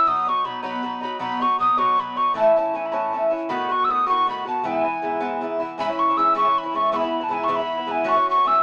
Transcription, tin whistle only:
0.08 D#6
0.29 C#6
0.45 B5
0.64 B5
1.03 B5
1.21 B5
1.42 C#6
1.60 D#6
1.78 C#6
2.00 B5
2.17 C#6
2.37 A5
2.56 A5
2.76 G#5
2.86 B5
2.93 A5
3.49 B5
3.72 C#6
3.85 E6
3.91 D#6
4.09 C#6
4.30 B5
4.48 A5
4.66 G#5
5.80 B5
5.99 C#6
6.17 E6
6.37 C#6
6.58 B5
6.76 C#6
6.93 B5 C#6
7.24 A5
7.33 G#5
7.44 C#6
7.52 B5 C#6
7.91 G#5
8.09 C#6
8.30 C#6
8.48 E6

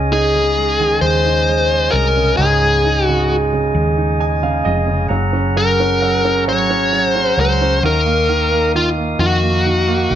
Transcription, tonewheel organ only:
Already playing: G#4 D#5 G#5
5.08 F#5 A#5
7.83 D#4 F5 D#6

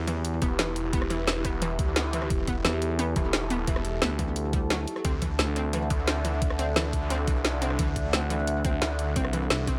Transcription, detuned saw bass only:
0.42 E1
1.79 D2
2.30 E1
3.16 E1
3.67 E1
5.05 D2
5.22 D2
5.90 D2
7.79 D2
7.96 D2
8.82 D2
9.50 C2

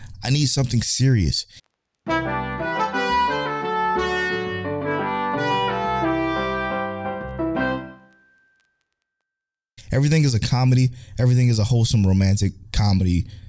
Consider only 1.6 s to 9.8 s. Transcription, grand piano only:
2.08 E3 E4 E5
2.25 G3 G4 D5
2.59 E3 E4 E5
2.75 G3 G4 C5
2.92 G3 C4 G4
3.27 D3 D4 D5
3.61 F#3 F#4 A4
3.95 F#3 F#4 A4
4.30 F#3 F#4 A4
4.64 D3 D4 D5
4.81 D3 D4 D5
4.98 G3 G4 B4
5.33 D3 D4 D5
5.50 G3 G4 B4
5.67 G3 G4 B4
6.01 E3 E4 E5
6.36 G3 G4 C5
6.71 G3 G4 C5
7.05 G3 G4 C5
7.39 E3 E4 E5
7.56 C3 G3 C4 E4 G4 C5

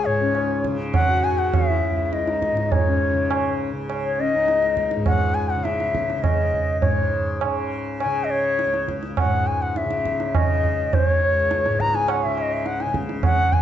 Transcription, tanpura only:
Already playing: C#2 C#3
0.06 G#2
0.68 C#3
1.31 C#3
1.90 C#2
2.52 G#2
3.14 C#3
3.74 C#3
4.35 C#2
4.96 G#2
5.56 C#3
6.17 C#3
6.82 G#2
7.45 C#3
8.06 C#3
8.66 C#2
9.25 G#2
9.85 C#3
10.45 C#3
11.06 C#2
11.66 G#2
12.26 C#3
12.86 C#3
13.46 C#2

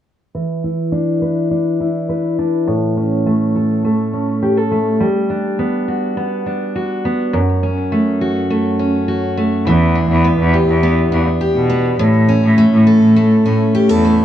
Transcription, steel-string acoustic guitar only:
0.35 E3
0.64 E4
0.92 D4
1.22 B4
1.51 D4
1.80 E4
2.09 B4
2.39 D4
2.67 A2
2.97 C#4
3.26 A3
3.55 A4
3.84 A3
4.13 C#4
4.43 G4
4.57 A4
4.71 A3
5.00 G3
5.30 D4
5.59 B3
5.88 F#4
6.17 B3
6.46 D4
6.76 F#4
7.05 B3
7.33 F#2
7.63 C#4
7.92 A3
8.21 F#4
8.50 A3
8.79 C#4
9.08 F#4
9.37 A3
9.67 E3
9.95 D4
10.24 B3
10.53 G4
10.83 B3
11.12 D4
11.41 G4
11.70 B3
11.99 A2
12.29 C#4
12.58 A3
12.87 A4
13.16 A3
13.46 C#4
13.75 G4
13.89 A4
14.05 A3

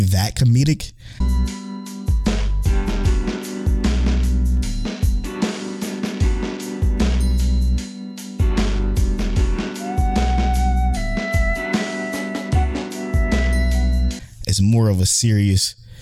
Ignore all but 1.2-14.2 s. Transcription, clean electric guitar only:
Already playing: G3 B3 D4 F#4
2.66 G3 B3 D4 G4
3.04 G3 B3 D4 F#4
5.24 G3 B3 D4 F#4
6.22 G3 B3 D4 F#4
8.39 G3 B3 D4 F#4
9.37 G3 B3 D4 F#4
11.56 G3 B3 D4 F#4
12.53 G3 B3 D4 F#4

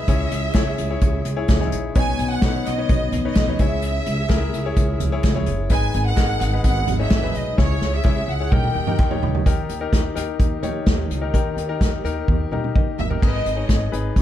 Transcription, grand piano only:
Already playing: D#4 G#4 A#4
0.08 C#3 E4 G#4 C#5
0.55 E4 G#4 C#5
0.90 E4 G#4 C#5
1.36 E4 G#4 C#5
1.60 D#4 G#4 C#5
1.66 E4
1.96 B2 D#4 B4 C#5
2.43 D#4 B4 C#5
2.78 D#4 B4 C#5
3.25 D#4 B4 C#5
3.48 D#4 B4 C#5
3.60 C#3 E4 G#4 C#5
4.29 E4 G#4 A#4
4.65 E4 G#4 C#5
5.12 E4 G#4 C#5
5.36 E4 G#4 C#5
5.71 G#2 D#4 G#4 B4
6.18 D#4 G#4 A#4
6.53 D#4 G#4 B4
6.99 D#4 G#4 C#5
7.23 D#4 G#4 B4
7.57 C#3 E4 G#4 C#5
8.04 E4 G#4 C#5
8.40 E4 G#4 C#5
8.52 D#3 D#4 G4 A#4
8.88 D#4 G4 A#4
9.10 D#4 G4 C#5
9.46 D#3 D#4 G4 A#4
9.81 D#4 G4 A#4
10.15 D#4 G4 A#4
10.63 D#4 G4 C#5
11.21 D#4 G4 A#4
11.34 D#3 D#4 G4 A#4
11.69 D#4 G4 A#4
12.04 D#4 G4 A#4
12.52 D#4 G4 A#4 A#5
12.75 D#5
13.10 D#4 G4 A#4
13.21 G#2 D#4 G#4 A#4
13.27 B4
13.56 D#4 G#4 C#5
13.92 D#4 G#4 B4

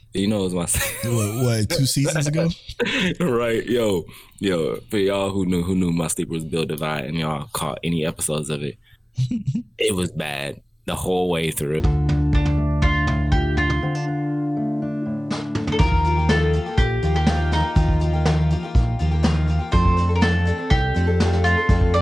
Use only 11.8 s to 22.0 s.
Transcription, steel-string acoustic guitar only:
Already playing: A3 D4 F4
11.83 D3 A4
12.08 D4
12.57 A3
12.84 D4
13.08 A2
13.33 F4
13.58 D4
13.82 D3 C4
13.95 D4
14.08 D4
14.57 A3
14.82 D4
15.06 A2
15.31 D4
15.55 A4

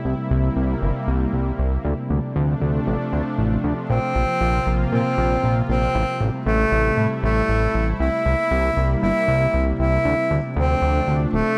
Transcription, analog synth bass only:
0.05 C2
0.31 C2
0.56 C2
0.82 G1
1.08 C2
1.33 C2
1.59 C2
1.85 D2
2.10 D2
2.36 D2
2.61 D2
2.87 A1
3.13 D2
3.38 A1
3.64 D2
3.90 A#1
4.15 A#1
4.41 A#1
4.67 A#1
4.92 A#2
5.18 A#1
5.43 A#1
5.69 A#1
5.95 A1
6.21 A1
6.46 A1
6.72 A1
6.97 A2
7.23 A1
7.49 A1
7.74 A1
8.00 C2
8.26 C2
8.51 C2
8.77 C2
9.03 G1
9.28 C2
9.54 C2
9.79 C2
10.05 D2
10.31 D2
10.56 D2
10.82 D2
11.08 D2
11.33 D1

